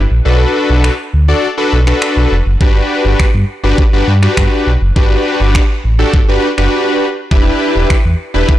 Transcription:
0.11 0.21 A#1 medium
0.25 0.46 B1 loud
0.25 0.92 D4 medium
0.25 0.92 F#4 medium
0.25 0.92 A4 medium
0.25 0.92 B4 loud
0.70 0.90 B1 loud
0.84 finger snap loud
1.14 1.34 D2 medium
1.28 1.47 D4 medium
1.28 1.47 F#4 medium
1.28 1.47 A4 medium
1.28 1.48 D5 loud
1.57 1.77 D4 loud
1.57 1.77 F#4 medium
1.57 1.77 A4 loud
1.57 1.77 B4 loud
1.73 1.93 B1 medium
1.87 2.34 D4 medium
1.87 2.35 F#4 medium
1.87 2.35 A4 medium
1.87 2.35 B4 medium
1.87 finger snap medium
2.02 finger snap loud
2.17 2.27 B1 medium
2.31 2.41 F1 medium
2.46 2.56 F#1 medium
2.61 2.81 G1 medium
2.61 3.27 D4 medium
2.61 3.27 F#4 medium
2.61 3.27 G4 medium
2.61 3.27 B4 loud
2.61 kick loud
3.05 3.15 G1 loud
3.20 3.25 G2 soft
3.20 finger snap loud
3.20 kick loud
3.34 3.44 G2 medium
3.63 3.74 G1 medium
3.63 3.83 D4 loud
3.63 3.83 F#4 medium
3.63 3.83 G4 medium
3.63 3.83 B4 loud
3.78 kick loud
3.93 4.03 G1 loud
3.93 4.12 D4 loud
3.93 4.12 F#4 loud
3.93 4.12 G4 medium
3.93 4.12 B4 loud
4.07 4.28 G2 loud
4.22 4.70 D4 medium
4.22 4.70 F#4 medium
4.22 4.70 G4 medium
4.22 4.70 B4 medium
4.22 finger snap medium
4.37 4.47 G2 loud
4.37 finger snap loud
4.37 kick loud
4.67 4.77 B1 medium
4.81 4.91 F#1 medium
4.96 5.16 G1 loud
4.96 5.62 D4 medium
4.96 5.62 F#4 medium
4.96 5.63 G4 medium
4.96 5.63 B4 loud
4.96 kick loud
5.40 5.60 G1 loud
5.55 finger snap loud
5.55 kick loud
5.84 6.04 A1 medium
5.99 6.18 D4 loud
5.99 6.18 F#4 medium
5.99 6.18 G4 medium
5.99 6.18 A4 loud
6.13 6.24 G1 medium
6.13 kick loud
6.28 6.38 G1 medium
6.28 6.47 D4 loud
6.28 6.48 F#4 medium
6.28 6.48 G4 medium
6.28 6.48 B4 loud
6.58 6.68 F#1 medium
6.58 7.05 D4 medium
6.58 7.05 F#4 medium
6.58 7.05 G4 medium
6.58 7.05 B4 loud
6.58 finger snap medium
7.31 7.51 E1 loud
7.31 7.98 D4 medium
7.31 7.98 E4 medium
7.31 7.98 G4 medium
7.31 7.98 B4 loud
7.31 kick loud
7.76 7.86 E1 medium
7.90 7.96 E2 soft
7.90 finger snap loud
7.90 kick loud
8.05 8.15 E2 loud
8.34 8.44 E1 medium
8.34 8.53 D4 medium
8.34 8.53 E4 medium
8.34 8.53 G4 medium
8.34 8.53 B4 loud
8.49 kick loud

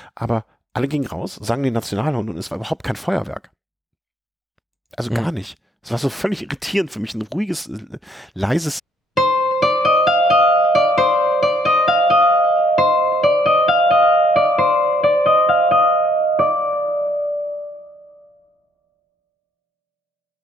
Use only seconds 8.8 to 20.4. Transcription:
9.17 10.97 C5 loud
9.62 9.91 D5 medium
9.85 10.30 D#5 medium
10.07 11.73 F5 medium
10.30 10.81 D#5 medium
10.75 11.42 D5 medium
10.98 12.78 C5 medium
11.42 11.71 D5 medium
11.65 12.10 D#5 medium
11.88 13.54 F5 medium
12.10 13.29 D#5 medium
12.78 14.58 C5 medium
13.23 13.52 D5 medium
13.46 13.90 D#5 medium
13.68 15.35 F5 medium
13.91 14.42 D#5 medium
14.36 15.03 D5 medium
14.58 16.56 C5 medium
15.03 15.32 D5 medium
15.26 15.71 D#5 medium
15.49 17.15 F5 medium
15.71 16.45 D#5 medium
16.39 18.24 D5 medium

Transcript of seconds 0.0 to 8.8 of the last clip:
Aber alle gingen raus, sangen den Nationalhymn und es war überhaupt kein Feuerwerk. Also gar Mhm. nicht. Es war so völlig irritierend für mich, ein ruhiges, äh, leises